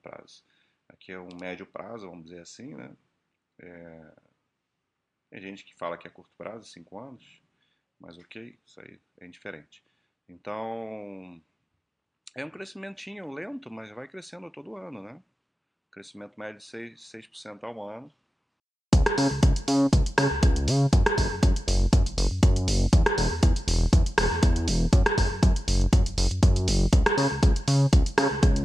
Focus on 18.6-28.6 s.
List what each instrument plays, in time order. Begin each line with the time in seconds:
18.93 analog synth bass C#2, kick, closed hi-hat
19.06 cross-stick, closed hi-hat
19.18 analog synth bass C#3, open hi-hat
19.31 analog synth bass C#2
19.43 analog synth bass C#2, kick, closed hi-hat
19.56 closed hi-hat
19.68 analog synth bass C#3, open hi-hat
19.93 analog synth bass C#2, kick, closed hi-hat
20.06 closed hi-hat
20.18 analog synth bass C#3, cross-stick, open hi-hat
20.31 analog synth bass C#2
20.43 analog synth bass C#2, kick, closed hi-hat
20.56 closed hi-hat
20.68 analog synth bass C#3, open hi-hat
20.93 analog synth bass F#2, kick, closed hi-hat
21.06 cross-stick, closed hi-hat
21.18 analog synth bass F#1, kick, open hi-hat
21.31 analog synth bass F#2
21.43 analog synth bass F#2, kick, closed hi-hat
21.56 closed hi-hat
21.68 analog synth bass F#1, open hi-hat
21.93 analog synth bass F#2, kick, closed hi-hat
22.06 analog synth bass F#1, closed hi-hat
22.18 analog synth bass F#1, open hi-hat
22.31 analog synth bass F#2
22.43 analog synth bass F#2, kick, closed hi-hat
22.56 closed hi-hat
22.68 analog synth bass F#1, open hi-hat
22.93 analog synth bass E2, kick, closed hi-hat
23.06 cross-stick, closed hi-hat
23.18 analog synth bass E1, open hi-hat
23.31 analog synth bass E2
23.43 analog synth bass E2, kick, closed hi-hat
23.56 closed hi-hat
23.68 analog synth bass E1, open hi-hat
23.93 analog synth bass E2, kick, closed hi-hat
24.06 closed hi-hat
24.18 analog synth bass E1, cross-stick, open hi-hat
24.31 analog synth bass E2
24.43 analog synth bass E2, kick, closed hi-hat
24.56 closed hi-hat
24.68 analog synth bass E1, open hi-hat
24.93 analog synth bass F#2, kick, closed hi-hat
25.06 cross-stick, closed hi-hat
25.18 analog synth bass F#1, kick, open hi-hat
25.31 analog synth bass F#2
25.43 analog synth bass F#2, kick, closed hi-hat
25.56 closed hi-hat
25.68 analog synth bass F#1, open hi-hat
25.81 closed hi-hat
25.93 analog synth bass F#2, kick, closed hi-hat
26.06 analog synth bass F#1, closed hi-hat
26.18 analog synth bass F#1, open hi-hat
26.31 analog synth bass F#2, closed hi-hat
26.43 analog synth bass F#2, kick, closed hi-hat
26.56 closed hi-hat
26.68 analog synth bass F#1, open hi-hat
26.93 analog synth bass C#2, kick, closed hi-hat
27.06 cross-stick, closed hi-hat
27.17 analog synth bass C#3, open hi-hat
27.31 analog synth bass C#2
27.43 analog synth bass C#2, kick, closed hi-hat
27.56 closed hi-hat
27.68 analog synth bass C#3, open hi-hat
27.93 analog synth bass C#2, kick, closed hi-hat
28.06 closed hi-hat
28.18 analog synth bass C#3, cross-stick, open hi-hat
28.31 analog synth bass C#2
28.43 analog synth bass C#2, kick, closed hi-hat
28.56 closed hi-hat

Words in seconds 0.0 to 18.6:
prazo. Aqui é um médio prazo, vamos dizer assim, né? É, tem gente que fala que é curto prazo, 5 anos, mas ok, isso aí é indiferente. Então, é um crescimentinho lento, mas vai crescendo todo ano, né? Crescimento médio de 6%, 6% ao ano.